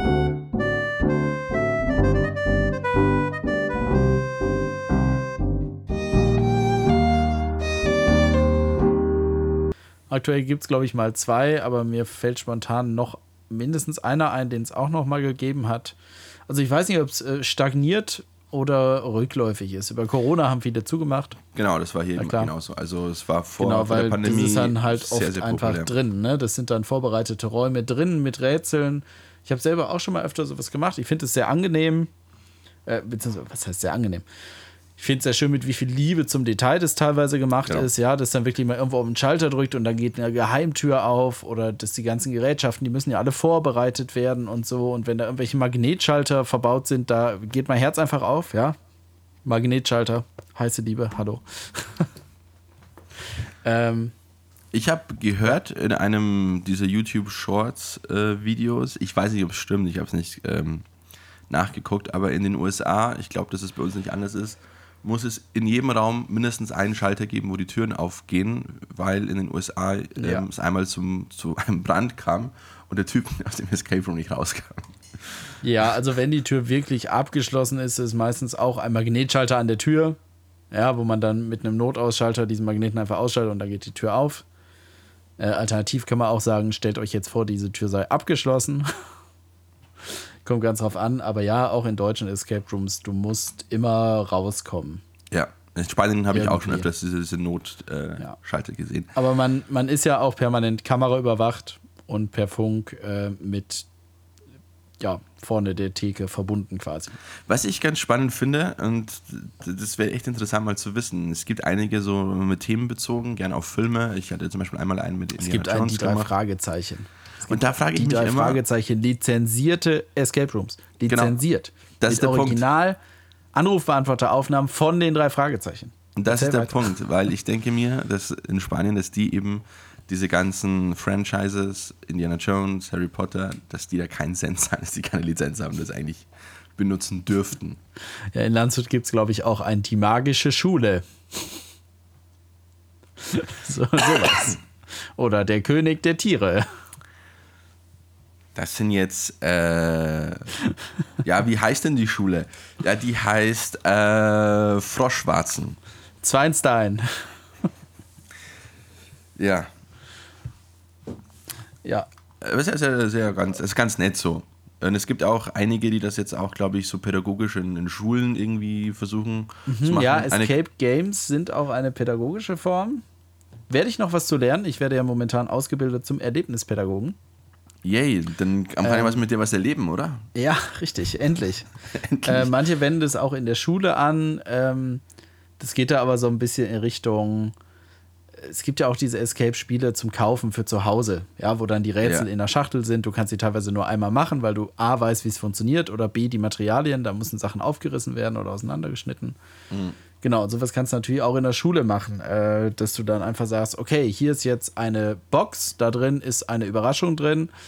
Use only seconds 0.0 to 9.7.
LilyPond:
<<
  \new Staff \with { instrumentName = "Violin" } { \time 4/4 \key c \minor \tempo 4 = 124 r1 | r1 | r1 | \key ees \major ees''4 g''4 f''4 r8 ees''8 |
d''4 c''4 r2 | }
  \new Staff \with { instrumentName = "Bandoneon" } { \time 4/4 \key c \minor fis''8 r8 d''4 c''4 e''8. d''16 | c''16 d''16 ees''16 d''8. c''16 b'4 ees''16 d''8 b'8 | c''2. r4 | \key ees \major r1 |
r1 | }
  \new Staff \with { instrumentName = "Upright piano" } { \clef bass \time 4/4 \key c \minor <d, d a c' fis'>8 r8 <a,, a, d a c' fis'>8 r8 <d, d a c' fis'>8 r8 <a,, a, d a c' fis'>8 r32 e,32 f,32 fis,32 | <g,, g, ees g c' g'>8 r8 <g,, g, ees g c' g'>8 r8 <g,, g, d g b g'>8 r8 <d, d g b g'>8 r32 a,,32 bes,,32 b,,32 | <c, c ees g c' g'>8 r8 <g,, g, ees g c' g'>8 r8 <c, c ees g c' g'>8 r8 <g,, g, ees g c' g'>8 r8 | \key ees \major <ees, ees g bes g'>8 <bes,, bes, ees g bes g'>4. <ees, ees g bes g'>2 |
<ees, ees g c' g'>8 <ees, ees g c' g'>4. <ees, ees g c' g'>2 | }
  \new Staff \with { instrumentName = "Upright bass" } { \clef bass \time 4/4 \key c \minor d,16. r8 r32 a,,16. r8 r32 d,16. r8 r32 a,,16. r16 e,,32 f,,32 fis,,32 | g,,16. r8 r32 g,,16. r8 r32 g,,16. r8 r32 d,16. r16 a,,32 bes,,32 b,,32 | c,16. r8 r32 g,,16. r8 r32 c,16. r8 r32 g,,16. r8 r32 | \key ees \major ees,16. r32 bes,,4~ bes,,16. r32 ees,4.~ ees,16. r32 |
ees,16. r32 ees,4~ ees,16. r32 ees,4.~ ees,16. r32 | }
>>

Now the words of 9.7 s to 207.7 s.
aktuell gibt es, glaube ich, mal zwei, aber mir fällt spontan noch mindestens einer ein, den es auch noch mal gegeben hat. Also ich weiß nicht, ob es äh, stagniert oder rückläufig ist. Über Corona haben viele zugemacht. Genau, das war hier genauso. Also es war vor, Genau, vor der weil Pandemie das ist dann halt sehr, oft sehr einfach drin. Ne? Das sind dann vorbereitete Räume drin mit Rätseln. Ich habe selber auch schon mal öfter sowas gemacht. Ich finde es sehr angenehm. Äh, beziehungsweise, was heißt sehr angenehm? Ich finde es sehr schön, mit wie viel Liebe zum Detail das teilweise gemacht Genau. ist. Ja, dass dann wirklich mal irgendwo auf den Schalter drückt und dann geht eine Geheimtür auf oder dass die ganzen Gerätschaften, die müssen ja alle vorbereitet werden und so. Und wenn da irgendwelche Magnetschalter verbaut sind, da geht mein Herz einfach auf. Ja, Magnetschalter, heiße Liebe, hallo. ähm, Ich habe gehört in einem dieser YouTube Shorts äh, Videos, ich weiß nicht, ob es stimmt, ich habe es nicht ähm, nachgeguckt, aber in den USA, ich glaube, dass es bei uns nicht anders ist, muss es in jedem Raum mindestens einen Schalter geben, wo die Türen aufgehen, weil in den USA ähm, Ja. es einmal zum, zu einem Brand kam und der Typ aus dem Escape Room nicht rauskam. Ja, also wenn die Tür wirklich abgeschlossen ist, ist meistens auch ein Magnetschalter an der Tür. Ja, wo man dann mit einem Notausschalter diesen Magneten einfach ausschaltet und dann geht die Tür auf. Äh, alternativ kann man auch sagen, stellt euch jetzt vor, diese Tür sei abgeschlossen. Kommt ganz drauf an, aber ja, auch in deutschen Escape Rooms, du musst immer rauskommen. Ja, in Spanien habe ich auch schon öfters diese, diese Notschalter äh, Ja. Gesehen. Aber man, man ist ja auch permanent Kamera überwacht und per Funk äh, mit ja, vorne der Theke verbunden quasi. Was ich ganz spannend finde, und das wäre echt interessant mal zu wissen, es gibt einige so mit Themen bezogen, gerne auf Filme. Ich hatte zum Beispiel einmal einen mit Es Indiana gibt einen, die drei. Fragezeichen. Und da frage ich Die mich drei immer, Fragezeichen, lizenzierte Escape Rooms. Lizenziert. Das ist der Punkt. Original Anrufbeantworteraufnahmen von den drei Fragezeichen. und das Erzähl ist der weiter. Punkt, weil ich denke mir, dass in Spanien, dass die eben diese ganzen Franchises, Indiana Jones, Harry Potter, dass die da keinen Cent zahlen, dass die keine Lizenz haben, das eigentlich benutzen dürften. Ja, in Landshut gibt es, glaube ich, auch ein Die Magische Schule. so, sowas. Oder der König der Tiere. Das sind jetzt, äh, ja, wie heißt denn die Schule? Ja, die heißt äh, Froschwarzen. Zweinstein. Ja, Ja. das ist ja sehr ganz, ist ganz nett so. Und es gibt auch einige, die das jetzt auch, glaube ich, so pädagogisch in, in Schulen irgendwie versuchen zu machen. Ja, Eine- Escape Games sind auch eine pädagogische Form. Werde ich noch was zu lernen? Ich werde ja momentan ausgebildet zum Erlebnispädagogen. Yay, dann kann Ähm, ja was mit dir was erleben, oder? Ja, richtig, endlich. Äh, manche wenden das auch in der Schule an. Ähm, das geht da aber so ein bisschen in Richtung es gibt ja auch diese Escape-Spiele zum Kaufen für zu Hause, ja, wo dann die Rätsel Ja. in der Schachtel sind. Du kannst sie teilweise nur einmal machen, weil du A weißt, wie es funktioniert oder B die Materialien, da müssen Sachen aufgerissen werden oder auseinandergeschnitten. Genau, und sowas kannst du natürlich auch in der Schule machen, äh, dass du dann einfach sagst, okay, hier ist jetzt eine Box, da drin ist eine Überraschung drin